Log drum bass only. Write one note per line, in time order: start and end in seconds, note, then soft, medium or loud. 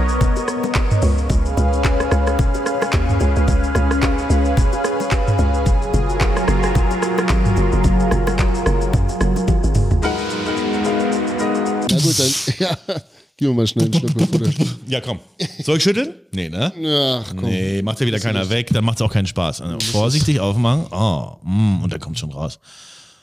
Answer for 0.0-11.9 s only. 0.00 0.18 B1 loud
1.02 1.27 C#2 loud
1.30 1.54 C#2 loud
1.57 2.08 C#2 loud
2.12 2.36 C#2 loud
2.93 3.18 D#2 loud
3.21 3.35 C#2 loud
3.36 3.47 C#2 medium
3.48 3.73 C#2 loud
3.75 4.26 C#2 loud
4.30 4.54 C#2 loud
5.39 5.68 C#2 medium
5.66 5.91 F#1 loud
5.93 6.44 F#1 loud
6.48 6.73 F#1 loud
7.30 7.54 G#1 loud
7.57 7.71 F#1 medium
7.73 7.83 F#1 medium
7.84 8.09 F#1 loud
8.12 8.62 F#1 loud
8.66 8.91 F#1 loud
8.93 9.08 F#2 loud
9.21 9.35 F#1 loud
9.64 9.74 G#1 loud
9.75 9.89 F#1 loud
9.91 10.01 F1 medium